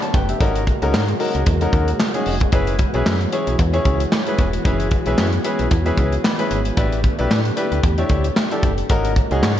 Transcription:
Already playing: D3 A3 B3 G4
0.02 C#5 A5, closed hi-hat
0.14 F#1 B4 G5, kick, closed hi-hat
0.29 G4 E5, closed hi-hat
0.40 G#1 C#3 G#3 A#3 C#4 D#4 F#4 A#4, kick, closed hi-hat
0.56 closed hi-hat
0.67 kick, closed hi-hat
0.82 C#2 C#4 D#4 F#4 A#4, closed hi-hat
0.94 G#2, snare, clap
1.08 closed hi-hat
1.20 C#4 D#4 F#4 A#4, open hi-hat
1.35 C#2, closed hi-hat
1.46 E2, kick, closed hi-hat
1.61 C#4 D#4 F#4 A#4, closed hi-hat
1.73 D#2, kick, closed hi-hat
1.88 closed hi-hat
2.00 snare, clap
2.14 C#4 D#4 F#4 G#4, closed hi-hat
2.26 F1, open hi-hat
2.40 kick, closed hi-hat
2.52 F#1 E3 G#3 B3 C#4 E4 F#4 G#4 B4, kick, closed hi-hat
2.67 closed hi-hat
2.79 kick, closed hi-hat
2.94 B1 C#4 E4 G#4 B4, closed hi-hat
3.06 F#2, snare, clap
3.21 closed hi-hat
3.32 C#4 E4 G#4 C#5, closed hi-hat
3.47 B1, closed hi-hat
3.59 E2, kick, closed hi-hat
3.73 C#4 E4 G#4 C#5, closed hi-hat
3.85 C#2, kick, closed hi-hat
4.00 closed hi-hat
4.12 snare, clap
4.27 C#4 E4 G#4 B4, closed hi-hat
4.38 E1, kick, closed hi-hat
4.53 closed hi-hat
4.64 F#1 C#4 E4 G#4 B4, kick, closed hi-hat
4.80 closed hi-hat
4.91 kick, closed hi-hat
5.06 B1 C#4 E4 G#4 B4, closed hi-hat
5.18 F#2, snare, clap
5.33 closed hi-hat
5.44 C#4 E4 G#4 B4, closed hi-hat
5.59 B1, closed hi-hat
5.71 E2, kick, closed hi-hat
5.86 C#4 E4 G#4 B4, closed hi-hat
5.97 C#2, kick, closed hi-hat
6.12 closed hi-hat
6.24 B5, snare, clap
6.39 C#4 E4 G#4 B4, closed hi-hat
6.51 G#1, closed hi-hat
6.65 closed hi-hat
6.77 A1 D3 A3 D4 E4 G4 B4, kick, closed hi-hat
6.92 closed hi-hat
7.04 kick, closed hi-hat
7.18 B1 D4 E4 G4 B4, closed hi-hat
7.31 A2, snare, clap
7.45 closed hi-hat
7.57 D4 E4 G4 B4, closed hi-hat
7.72 D2, closed hi-hat
7.83 E2, kick, closed hi-hat
7.98 D4 E4 G4 C#5, closed hi-hat
8.09 D2, kick, closed hi-hat
8.24 closed hi-hat
8.36 snare, clap
8.51 D4 E4 G4 A4, closed hi-hat
8.63 F#1, kick, closed hi-hat
8.78 closed hi-hat
8.90 G#1 C#3 G#3 A#3 C#4 D#4 F#4 A#4, kick, closed hi-hat
9.05 closed hi-hat
9.16 kick, closed hi-hat
9.31 C#2 C#4 D#4 F#4 G#4, closed hi-hat
9.43 G#2, snare, clap

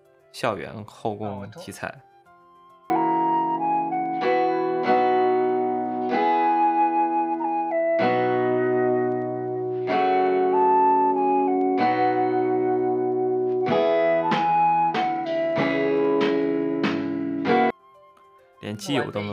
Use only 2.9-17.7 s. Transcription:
Already playing: C#3 E3 A#3 E4 F#4
2.96 A#5
3.59 G#5
3.91 F#5
4.21 B2 E3 B3 E4 F#4
4.83 B2 F#3 B3
4.87 D#4 F#4
6.09 E3 B3 E4 G#5
6.14 G#4
7.40 A#5
7.44 G#5
7.71 E5
7.99 B2 F#3 B3
8.03 D#4 F#4 D#5
9.87 F#2 C#3 F#3 A3 F#5
9.91 C#4 F#4
10.53 A5
11.15 G#5
11.48 F#5
11.78 B2 F#3 B3 D#4
11.83 F#4
13.60 F#5
13.66 E2 E3 B3 E4 E5, kick, ride
13.71 G#4
14.23 A5
14.31 G#5, snare, ride
14.94 D2 F#5, snare, ride
15.18 F#5
15.25 E5, ride
15.56 C#2 C#3 E3 C#4 E4, kick, ride
15.60 G#4
16.21 snare, ride
16.83 G#1, snare, ride
17.45 C#2 C#3 E3 A#3 F#5, kick, ride
17.49 E4 F#4

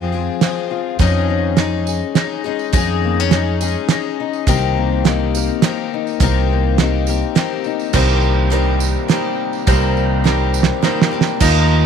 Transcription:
Already playing: F2 F3 G#3 C4 F4 G#4
0.12 F3 G#3 C4 G#4
0.41 F3 G#3 C4 G#4, snare, closed hi-hat
0.71 F4
0.99 F2 D#3 F3 G#3 C#4 D#4 G#4, kick, closed hi-hat, tambourine
1.30 C#4
1.57 F3 G#3 C#4 D#4 G#4, snare, closed hi-hat
1.87 G#4, tambourine
2.15 F3 G#3 C#4 D#4 G#4, snare, closed hi-hat
2.44 G#3 C#4 D#4 G#4
2.59 tambourine
2.73 F2 D#3 G#3 C#4 D#4 G#4, kick, closed hi-hat, tambourine
2.77 G#4
3.04 A#3
3.20 C#4
3.31 F3 G#3 C#4 D#4 G#4, snare, closed hi-hat
3.61 G#3 C#4 D#4 G#4, tambourine
3.89 F3 G#3 C#4 D#4 G#4, snare, closed hi-hat
4.20 D#4
4.33 tambourine
4.47 C2 C3 D#3 A#3 C4 G4 A#4, kick, closed hi-hat, tambourine
4.77 A#3
5.04 D#3 G3 A#3 C4 D#4 G4, snare, closed hi-hat
5.35 A#4, tambourine
5.62 D#3 G3 A#3 C4 G4, snare, closed hi-hat
5.94 D#4
6.07 tambourine
6.20 C2 C3 D#3 A#3 C4 G4 A#4, kick, closed hi-hat, tambourine
6.53 A#3
6.78 D#3 G3 A#3 C4 D#4 G4, snare, closed hi-hat, tambourine
7.07 A#3 C4 G4 A#4, tambourine
7.35 D#3 G3 A#3 C4 G4, snare, closed hi-hat
7.64 D#4, tambourine
7.80 tambourine
7.93 C2 C3 D#3 G3 A#3 C4 D#4 G4 A#4 C5, kick, crash, tambourine
8.08 tambourine
8.23 tambourine
8.50 D#3 G3 A#3 C4 D#4 G4 A#4 C5, closed hi-hat
8.80 tambourine
9.08 D#3 G3 A#3 C4 D#4 G4 A#4 C5, snare, closed hi-hat, tambourine
9.53 tambourine
9.67 C2 C3 D#3 G3 A#3 C4 D#4 G4 A#4 C5, kick, closed hi-hat, tambourine
9.82 tambourine
9.97 tambourine
10.24 D#3 G3 A#3 C4 D#4 G4 A#4 C5, snare
10.54 tambourine
10.63 snare
10.82 D#3 G3 A#3 C4 D#4 G4 A#4 C5, snare, tambourine
11.02 snare
11.11 A#3 C4 G4
11.21 snare
11.27 tambourine
11.40 D#2 D#3 F3 A#3 D#4 F4 A#4 D#5, kick, crash, tambourine

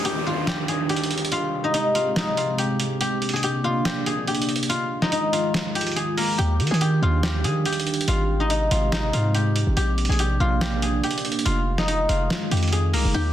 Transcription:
Already playing: D#3 A#3 D4 D#4 F4 G4 G#4 A#4 D#5 F5 G#5, downlifter
0.05 G4 G5, closed hi-hat
0.27 F4 F5
0.47 G4 G5, snare, clap, closed hi-hat
0.68 G#4 G#5, closed hi-hat
0.89 G4 G5, closed hi-hat
0.96 closed hi-hat
1.04 closed hi-hat
1.11 closed hi-hat
1.18 closed hi-hat
1.25 closed hi-hat
1.32 C3 G#3 F4 F5, closed hi-hat
1.64 D#4 D#5
1.74 D#4 D#5, closed hi-hat
1.95 F4 F5, closed hi-hat
2.16 D#4 D#5, snare, clap, closed hi-hat
2.37 F4 F5, closed hi-hat
2.58 G4 G5, closed hi-hat
2.80 closed hi-hat
3.01 A#3 D4 G4 G5, closed hi-hat
3.22 closed hi-hat
3.29 closed hi-hat
3.33 G#4 G#5, closed hi-hat
3.43 G4 G5, closed hi-hat
3.64 F4 F5
3.85 G4 G5, snare, clap, closed hi-hat
4.06 G#4 G#5, closed hi-hat
4.28 G4 G5, closed hi-hat
4.35 closed hi-hat
4.42 closed hi-hat
4.49 closed hi-hat
4.56 closed hi-hat
4.63 closed hi-hat
4.69 D#3 G#3 F4 F5, closed hi-hat
5.02 D#4 D#5, snare
5.12 D#4 D#5, closed hi-hat
5.33 F4 F5, closed hi-hat
5.54 snare, clap, closed hi-hat
5.75 G4 G5, closed hi-hat
5.81 closed hi-hat
5.87 closed hi-hat
5.92 closed hi-hat
5.96 G#4 G#5, closed hi-hat
6.17 A#3 A#4, open hi-hat
6.38 D#2 D#3 D4 G4 G5, closed hi-hat
6.60 D#3, closed hi-hat
6.67 G#4, closed hi-hat
6.71 D#3 G#5, closed hi-hat
6.81 G4 G5, closed hi-hat
7.02 D#2 F4 F5
7.23 G4 G5, snare, clap, closed hi-hat
7.44 D#3 G#4 G#5, closed hi-hat
7.66 G4 G5, closed hi-hat
7.73 closed hi-hat
7.80 closed hi-hat
7.87 closed hi-hat
7.94 closed hi-hat
8.01 closed hi-hat
8.08 G#1 C3 G#3 F4 F5, closed hi-hat
8.40 D#4 D#5
8.50 D#4 D#5, closed hi-hat
8.71 G#1 F4 F5, closed hi-hat
8.92 D#4 D#5, snare, clap, closed hi-hat
9.13 G#2 F4 F5, closed hi-hat
9.35 G4 G5, closed hi-hat
9.56 closed hi-hat
9.67 G#1
9.77 A#1 A#3 D4 G4 G5, closed hi-hat
9.98 closed hi-hat
10.05 closed hi-hat
10.09 A#1 G#4 G#5, closed hi-hat
10.19 G4 G5, closed hi-hat
10.40 A#1 F4 F5
10.61 G4 G5, snare, clap, closed hi-hat
10.82 G#4 G#5, closed hi-hat
11.04 G4 G5, closed hi-hat
11.11 closed hi-hat
11.18 closed hi-hat
11.25 closed hi-hat
11.32 closed hi-hat
11.39 closed hi-hat
11.45 F1 D#3 G#3 F4 F5, closed hi-hat
11.78 D#4 D#5, snare
11.88 D#4 D#5, closed hi-hat
12.09 F1 F4 F5, closed hi-hat
12.30 snare, clap, closed hi-hat
12.51 F2 G4 G5, closed hi-hat
12.57 closed hi-hat
12.63 closed hi-hat
12.68 closed hi-hat
12.72 G#4 G#5, closed hi-hat
12.93 C2 A#3 A#4, open hi-hat
13.05 F1
13.14 D#2 D#3 G4 D5 G5

